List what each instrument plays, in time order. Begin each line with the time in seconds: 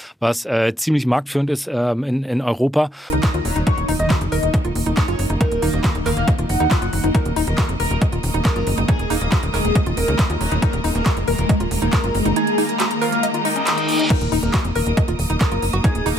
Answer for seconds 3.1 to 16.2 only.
Already playing: synth drone D#3 D#4, string section A#3 A#4 D#5 D#6, analog synth lead A#4
3.12 analog synth bass C#2, synth arpeggio sound D#4, closed hi-hat
3.23 kick, clap, closed hi-hat
3.34 analog synth bass D#2, synth arpeggio sound F4, closed hi-hat
3.45 analog synth bass D#1, wobble bass F#3, open hi-hat
3.56 analog synth bass D#1, synth arpeggio sound D#4, closed hi-hat
3.67 synth arpeggio sound D#4, analog synth lead C#5, kick, closed hi-hat
3.78 analog synth bass D#1, closed hi-hat
3.88 analog synth bass D#1, synth arpeggio sound D#4, open hi-hat
3.99 analog synth bass D#1, analog synth lead D#5, closed hi-hat
4.10 synth arpeggio sound F#4, kick, clap, closed hi-hat
4.21 analog synth bass F1, closed hi-hat
4.32 analog synth bass D#1, synth arpeggio sound A#4, analog synth lead D#5, open hi-hat
4.43 analog synth bass D#1, closed hi-hat
4.54 synth arpeggio sound D#5, kick, closed hi-hat
4.65 analog synth bass D#1, synth arpeggio sound F4, closed hi-hat
4.75 analog synth bass D#1, open hi-hat
4.86 analog synth bass D#1, synth arpeggio sound D#4, closed hi-hat
4.97 analog synth lead C#5, kick, clap, closed hi-hat
5.08 analog synth bass F#1, synth arpeggio sound F4, closed hi-hat
5.19 analog synth bass F#1, open hi-hat
5.30 analog synth bass F#1, synth arpeggio sound D#4, closed hi-hat
5.41 synth arpeggio sound D#4, analog synth lead A#4, kick, closed hi-hat
5.52 analog synth bass D#1, closed hi-hat
5.62 analog synth bass D#1, wobble bass A#3, synth arpeggio sound D#4, open hi-hat
5.73 analog synth bass D#1, closed hi-hat
5.84 synth arpeggio sound F#4, kick, clap, closed hi-hat
5.95 analog synth bass D#1, closed hi-hat
6.06 analog synth bass D#1, synth arpeggio sound A#4, analog synth lead F5, clap, open hi-hat
6.17 analog synth bass D#1, wobble bass A#3, closed hi-hat
6.28 wobble bass A#3, synth arpeggio sound D#5, kick, closed hi-hat
6.38 analog synth bass D#1, synth arpeggio sound F4, closed hi-hat
6.49 analog synth bass F1, analog synth lead F#5, open hi-hat
6.60 analog synth bass D#2, synth arpeggio sound D#4, closed hi-hat
6.71 synth arpeggio sound F4, kick, clap, closed hi-hat
6.82 analog synth bass F#1, synth arpeggio sound F4, closed hi-hat
6.93 analog synth bass F#1, open hi-hat
7.04 analog synth bass F#1, synth arpeggio sound D#4, closed hi-hat
7.15 synth drone G#3, synth arpeggio sound D#4, analog synth lead A#4, kick, closed hi-hat
7.25 analog synth bass D#1, closed hi-hat
7.36 analog synth bass D#1, synth arpeggio sound D#4, open hi-hat
7.47 analog synth bass D#1, analog synth lead A#4, string section D#6, closed hi-hat
7.58 synth arpeggio sound F#4, kick, clap, closed hi-hat
7.69 analog synth bass F1, closed hi-hat
7.80 analog synth bass D#1, synth arpeggio sound A#4, analog synth lead A#4, open hi-hat
7.91 analog synth bass D#1, closed hi-hat
8.01 synth arpeggio sound D#5, kick, closed hi-hat
8.12 analog synth bass D#1, synth arpeggio sound F4, closed hi-hat
8.23 analog synth bass D#1, open hi-hat
8.34 analog synth bass D#1, synth arpeggio sound D#4, closed hi-hat
8.45 analog synth lead A#4, kick, clap, closed hi-hat
8.56 analog synth bass F#1, synth arpeggio sound F4, closed hi-hat
8.67 analog synth bass F#1, open hi-hat
8.78 analog synth bass F#1, synth arpeggio sound D#4, closed hi-hat
8.88 synth arpeggio sound D#4, analog synth lead G#4, kick, closed hi-hat
8.99 analog synth bass D#1, closed hi-hat
9.10 analog synth bass D#1, wobble bass A#3, synth arpeggio sound D#4, open hi-hat
9.21 analog synth bass D#1, closed hi-hat
9.32 synth arpeggio sound F#4, kick, clap, closed hi-hat
9.43 analog synth bass D#1, closed hi-hat
9.54 analog synth bass D#1, analog synth lead G#4, synth arpeggio sound A#4, clap, open hi-hat
9.65 analog synth bass D#1, closed hi-hat
9.75 synth arpeggio sound D#5, kick, closed hi-hat
9.86 analog synth bass D#1, synth arpeggio sound F4, closed hi-hat
9.97 analog synth bass D#1, analog synth lead A#4, open hi-hat
10.08 analog synth bass C#2, synth arpeggio sound D#4, closed hi-hat
10.19 kick, clap, closed hi-hat
10.30 analog synth bass D#2, synth arpeggio sound F4, closed hi-hat
10.41 analog synth bass D#1, wobble bass F#3, open hi-hat
10.51 analog synth bass D#1, synth arpeggio sound D#4, closed hi-hat
10.62 synth arpeggio sound D#4, analog synth lead A#4, kick, closed hi-hat
10.73 analog synth bass D#1, closed hi-hat
10.84 analog synth bass D#1, synth arpeggio sound D#4, open hi-hat
10.95 analog synth bass D#1, analog synth lead A#4, string section A#5, closed hi-hat
11.06 synth arpeggio sound F#4, kick, clap, closed hi-hat
11.17 analog synth bass F1, closed hi-hat
11.28 analog synth bass D#1, analog synth lead A#4, synth arpeggio sound A#4, open hi-hat
11.38 analog synth bass D#1, closed hi-hat
11.49 synth arpeggio sound D#5, kick, closed hi-hat
11.60 analog synth bass D#1, synth arpeggio sound F4, closed hi-hat
11.71 analog synth bass D#1, open hi-hat
11.82 analog synth bass D#1, synth arpeggio sound D#4, closed hi-hat
11.93 analog synth lead A#4, kick, clap, closed hi-hat
12.04 analog synth bass F#1, synth arpeggio sound F4, closed hi-hat
12.15 analog synth bass F#1, open hi-hat
12.25 analog synth bass F#1, synth arpeggio sound D#4, closed hi-hat
12.36 synth arpeggio sound D#4, analog synth lead G#4, closed hi-hat
12.47 closed hi-hat
12.58 wobble bass A#3, synth arpeggio sound D#4, open hi-hat
12.69 closed hi-hat
12.80 synth arpeggio sound F#4, clap, closed hi-hat
12.91 closed hi-hat
13.01 analog synth lead F4, synth arpeggio sound A#4, clap, open hi-hat
13.12 wobble bass A#3, closed hi-hat
13.23 wobble bass A#3, synth arpeggio sound D#5, closed hi-hat, reverse cymbal
13.34 synth arpeggio sound F4, closed hi-hat
13.45 synth arpeggio sound D#4, analog synth lead D#4, open hi-hat
13.56 synth arpeggio sound C#4, closed hi-hat
13.67 clap, closed hi-hat
13.78 synth arpeggio sound D#5, closed hi-hat
13.89 open hi-hat
13.99 synth arpeggio sound D#5, closed hi-hat
14.10 synth arpeggio sound D#4, synth drone D#4, analog synth lead A#4, kick, closed hi-hat, crash
14.21 analog synth bass D#1, closed hi-hat
14.32 analog synth bass D#1, synth arpeggio sound D#4, open hi-hat
14.43 analog synth bass D#1, analog synth lead A#4, string section D#6, closed hi-hat
14.54 synth arpeggio sound F#4, kick, clap, closed hi-hat
14.65 analog synth bass F1, closed hi-hat
14.75 analog synth bass D#1, synth arpeggio sound A#4, analog synth lead A#4, open hi-hat
14.86 analog synth bass D#1, closed hi-hat
14.97 synth arpeggio sound D#5, kick, closed hi-hat
15.08 analog synth bass D#1, synth arpeggio sound F4, closed hi-hat
15.19 analog synth bass D#1, open hi-hat
15.30 analog synth bass D#1, synth arpeggio sound D#4, closed hi-hat
15.41 analog synth lead A#4, kick, clap, closed hi-hat
15.51 analog synth bass F#1, synth arpeggio sound F4, closed hi-hat
15.62 analog synth bass F#1, open hi-hat
15.73 analog synth bass F#1, synth arpeggio sound F#4, closed hi-hat
15.84 synth arpeggio sound D#4, analog synth lead G#4, kick, closed hi-hat
15.95 analog synth bass D#1, closed hi-hat
16.06 analog synth bass D#1, wobble bass A#3, synth arpeggio sound D#4, open hi-hat